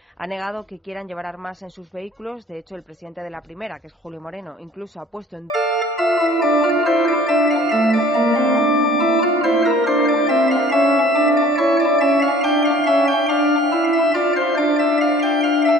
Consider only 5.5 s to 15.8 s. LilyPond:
\new Staff \with { instrumentName = "Pipe organ" } { \time 12/8 \key d \minor \tempo 4. = 47 << { f''8 e''8 d''8 c''16 d''16 e''16 f''16 e''16 d''4.~ d''16 c''16 bes'16 c''16 d''16 e''16 f''16 | e''8. d''16 cis''16 d''16 e''16 f''16 g''16 f''16 e''16 g''16 f''8. e''16 d''16 c''16 d''16 e''16 f''16 g''16 f''16 e''16 | } \\ { a'8 f'16 e'16 d'16 f'16 e'8 d'8 a8 bes16 c'16 d'8 e'16 f'16 e'8 d'8 c'8 | cis'8 d'8 e'8 cis'8 d'8 cis'8 d'8 e'8 f'8 d'4. | } >> }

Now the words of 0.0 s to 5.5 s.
ha negado que quieran llevar armas en sus vehículos. De hecho, el presidente de la primera, que es Julio Moreno, incluso ha puesto en